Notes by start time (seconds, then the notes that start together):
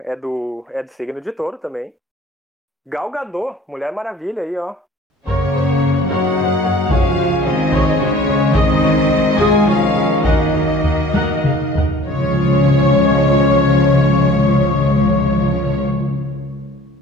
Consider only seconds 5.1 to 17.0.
5.26 F#2 C#3 A#3 C#4 A#4 C#5 F#5, taiko
5.54 F#2 G#4 C5
5.81 F#2 A#4 C#5
6.08 F#2 F#3 D#4 F#4 A#4 C#5 F#5
6.36 F#2 G#4 C5
6.63 F#2 A#4 C#5
6.90 C#2 C#3 F3 G#3 C#4 F4 G#4 C#5 F5 G#5, taiko
7.17 C#2 F#4 C5
7.44 C#2 D#3 C4 D#4 G#4 C#5 D#5
7.72 C#2 G#4 C#5, taiko
7.99 C#2 C#3 G#3 C#4 F#4 C5 C#5
8.27 C#2 G#4 C#5
8.53 C2 D#3 C4 D#4 G#4 D#5, taiko
8.83 C2 F#4 C#5
9.10 C2 G#4 D#5
9.35 C2 G#3 G#4 D#5 G#5, taiko
9.40 F4
9.65 C2 F3 C#4 F4 F#4 C#5 F5
9.95 C2 G#4 D#5
10.23 D#2 D#3 F#3 A#3 D#4 F#4 A#4 D#5 F#5, taiko
10.53 D#2 G#4 F5
10.83 D#2 A#4 F#5, taiko low
11.14 D#2 A#4 F#5, taiko high
11.44 D#2 G#4 F5, taiko mid
11.76 D#2 A#4 F#5, taiko low
12.06 C#2 C#3 F3 G#3 C#4 F4 G#4 C#5
12.13 C#3
12.19 C#3
12.26 C#3
12.32 C#3
12.39 C#3
12.45 C#3
12.51 C#3
12.57 C#3
12.63 C#3
12.70 C#3
12.77 C#3
12.83 C#3
12.89 C#3
12.95 C#3
13.01 C#3
13.07 C#3
13.13 C#3
13.19 C#3
13.26 C#3
13.32 C#3
13.38 C#3
13.44 C#3
13.50 C#3
13.57 C#3
13.63 C#3
13.69 C#3
13.77 C#3
13.83 C#3
13.89 C#3
13.95 C#3
14.01 C#3
14.07 C#3
14.14 C#3
14.20 C#3
14.27 C#3
14.34 C#3
14.40 C#3
14.46 C#3
14.53 C#3
14.59 C#3
14.65 C#3
14.71 C#3
14.78 C#3
14.84 C#3
14.90 C#3
14.96 C#3
15.03 C#3
15.09 C#3
15.15 C#3
15.21 C#3
15.28 C#3
15.35 C#3
15.41 C#3
15.47 C#3
15.54 C#3
15.60 C#3
15.66 C#3
15.72 C#3